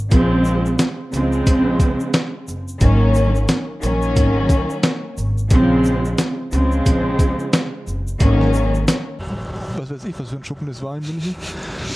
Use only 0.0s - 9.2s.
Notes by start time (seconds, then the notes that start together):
0.10 A#1 C#3 F3 G#3 C4, kick, closed hi-hat, shaker
0.45 shaker
0.46 shaker
0.66 shaker
0.79 snare, closed hi-hat, shaker
1.12 C#2 C#3 F3 G#3 C4, closed hi-hat, shaker
1.32 shaker
1.47 A#1, kick, closed hi-hat, shaker
1.80 kick, closed hi-hat, shaker
2.00 shaker
2.14 snare, closed hi-hat, shaker
2.47 F#1, shaker
2.68 shaker
2.80 G#1 D#3 F#3 A#3 C#4, kick, closed hi-hat, shaker
3.14 shaker
3.16 shaker
3.35 shaker
3.48 snare, closed hi-hat, shaker
3.80 A#1 D#3 F#3 A#3 C#4, closed hi-hat, shaker
4.02 shaker
4.16 G#1, kick, closed hi-hat, shaker
4.49 kick, closed hi-hat, shaker
4.70 shaker
4.83 snare, closed hi-hat, shaker
5.17 G#1, shaker
5.38 shaker
5.50 A#1 C#3 F3 G#3 C4, kick, closed hi-hat, shaker
5.84 shaker
6.05 shaker
6.18 snare, closed hi-hat, shaker
6.51 C#2 C#3 F3 G#3 C4, closed hi-hat, shaker
6.72 shaker
6.86 A#1, kick, closed hi-hat, shaker
7.19 kick, closed hi-hat, shaker
7.39 shaker
7.53 snare, closed hi-hat, shaker
7.87 F#1, shaker
8.07 shaker
8.19 G#1 D#3 F#3 A#3 C#4, kick, closed hi-hat, shaker
8.41 snare
8.53 shaker
8.55 shaker
8.75 shaker
8.88 snare, closed hi-hat, shaker